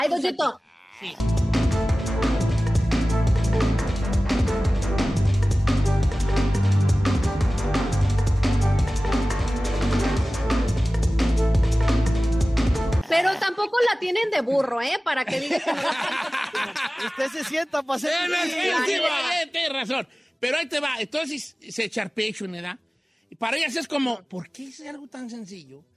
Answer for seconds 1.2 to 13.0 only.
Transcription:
Already playing: A1 C3 A3 E4
1.20 closed hi-hat
1.29 closed hi-hat, cabasa
1.37 kick, closed hi-hat, cabasa
1.55 snare, closed hi-hat
1.63 kick, closed hi-hat, cabasa
1.71 A3 E4 A4, kick, cross-stick, snare, closed hi-hat, open hi-hat, cabasa
1.80 closed hi-hat
1.89 A1 G3, kick, closed hi-hat
1.98 snare
2.06 closed hi-hat, cabasa
2.15 A3 E4 A4
2.23 snare, closed hi-hat
2.32 snare
2.41 A1, closed hi-hat, cabasa
2.49 kick, snare, closed hi-hat
2.58 closed hi-hat
2.67 cross-stick, closed hi-hat, cabasa
2.75 kick, closed hi-hat, cabasa
2.84 closed hi-hat
2.92 snare, closed hi-hat
3.01 closed hi-hat, cabasa
3.10 A3 E4 A4, closed hi-hat, open hi-hat, cabasa
3.27 kick, closed hi-hat
3.36 cross-stick, snare, closed hi-hat
3.44 closed hi-hat, cabasa
3.53 A3 E4 A4, cross-stick, snare
3.62 snare, closed hi-hat
3.79 G1, cross-stick, closed hi-hat, cabasa
3.87 kick, snare, closed hi-hat
3.96 closed hi-hat
4.05 closed hi-hat, cabasa
4.13 kick, closed hi-hat, cabasa
4.30 snare, closed hi-hat
4.39 F#1, kick, closed hi-hat, cabasa
4.48 A3 E4 A4, kick, cross-stick, snare, closed hi-hat, open hi-hat, cabasa
4.56 closed hi-hat
4.64 G1 D3 A#3 G4, kick, closed hi-hat
4.74 snare
4.82 closed hi-hat, cabasa
4.91 G3 D4 G4
4.99 snare, closed hi-hat
5.08 snare
5.17 G1, closed hi-hat, cabasa
5.25 kick, snare, closed hi-hat
5.34 closed hi-hat
5.43 cross-stick, closed hi-hat, cabasa
5.51 kick, closed hi-hat, cabasa
5.59 closed hi-hat
5.68 snare, closed hi-hat
5.77 closed hi-hat, cabasa
5.86 G3 D4 G4, closed hi-hat, open hi-hat, cabasa
6.03 kick, closed hi-hat
6.11 cross-stick, snare, closed hi-hat
6.20 closed hi-hat, cabasa
6.28 G3 D4 G4, cross-stick, snare
6.37 snare, closed hi-hat
6.55 G2, cross-stick, closed hi-hat, cabasa
6.63 snare, closed hi-hat
6.71 closed hi-hat
6.81 closed hi-hat, cabasa
6.89 kick, closed hi-hat, cabasa
7.06 snare, closed hi-hat
7.15 kick, closed hi-hat, cabasa
7.23 G3 D4 G4, kick, cross-stick, snare, closed hi-hat, open hi-hat, cabasa
7.32 closed hi-hat
7.41 G1 A4, kick, closed hi-hat
7.49 snare
7.58 closed hi-hat, cabasa
7.67 G3 D4 G4
7.75 snare, closed hi-hat
7.84 snare
7.92 G1, closed hi-hat, cabasa
8.01 kick, snare, closed hi-hat
8.09 closed hi-hat
8.18 cross-stick, closed hi-hat, cabasa
8.27 kick, closed hi-hat, cabasa
8.36 closed hi-hat
8.43 snare, closed hi-hat
8.53 closed hi-hat, cabasa
8.61 G3 D4 G4, closed hi-hat, open hi-hat, cabasa
8.79 kick, closed hi-hat
8.87 cross-stick, snare, cabasa
8.96 closed hi-hat, cabasa
9.05 G3 D4 G4, cross-stick, snare
9.13 snare, closed hi-hat
9.22 cabasa
9.30 G1, cross-stick, closed hi-hat, cabasa
9.39 kick, snare, closed hi-hat
9.47 closed hi-hat
9.56 closed hi-hat, cabasa
9.64 snare, closed hi-hat, cabasa
9.74 snare, closed hi-hat
9.82 snare, closed hi-hat
9.91 snare, closed hi-hat, cabasa
9.94 snare
9.99 G3 D4 G4, closed hi-hat, open hi-hat, cabasa
10.05 snare
10.08 snare, closed hi-hat
10.16 A1 C3 A3 E4, kick, closed hi-hat, crash
10.25 snare
10.34 closed hi-hat, cabasa
10.42 A3 E4 A4
10.51 snare, closed hi-hat
10.60 snare
10.68 A1, closed hi-hat, cabasa
10.76 kick, snare, closed hi-hat
10.85 closed hi-hat
10.94 cross-stick, closed hi-hat, cabasa
11.03 kick, closed hi-hat, cabasa
11.12 closed hi-hat
11.20 snare, closed hi-hat
11.29 closed hi-hat, cabasa
11.36 A3 E4 A4, closed hi-hat, open hi-hat, cabasa
11.55 kick, closed hi-hat
11.63 cross-stick, snare, closed hi-hat
11.72 closed hi-hat, cabasa
11.80 A3 E4 A4, cross-stick, snare
11.88 snare, closed hi-hat
12.06 A1, cross-stick, closed hi-hat, cabasa
12.14 snare, closed hi-hat
12.23 closed hi-hat
12.32 closed hi-hat, cabasa
12.41 kick, closed hi-hat, cabasa
12.58 snare, closed hi-hat
12.67 kick, closed hi-hat, cabasa
12.75 A3 E4 A4, kick, cross-stick, snare, closed hi-hat, open hi-hat, cabasa
12.83 closed hi-hat
12.92 A1 D4, kick, closed hi-hat

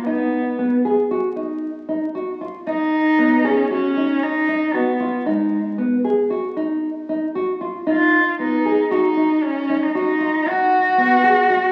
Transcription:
0.05 B3 D#4
0.59 B3
0.85 G#4
1.11 F#4
1.36 D#4
1.89 D#4
2.15 F#4
2.41 F4
2.67 D#4
3.19 B3
3.44 C#4 G#4
3.71 C#4 F#4
3.97 D#4
4.23 D#4
4.49 D#4
4.74 B3 F#4
5.00 F4
5.26 G#3 D#4
5.78 B3
6.04 G#4
6.30 F#4
6.57 D#4
7.09 D#4
7.35 F#4
7.61 F4
7.87 D#4 F4
8.39 B3 D#4
8.65 G#4
8.91 D#4 F#4
9.17 D#4
9.43 C#4
9.69 D#4
9.83 D#4
9.94 D#4 F#4
10.20 F4
10.46 D#4 F#4
10.98 B3
11.24 G#4
11.50 F#4

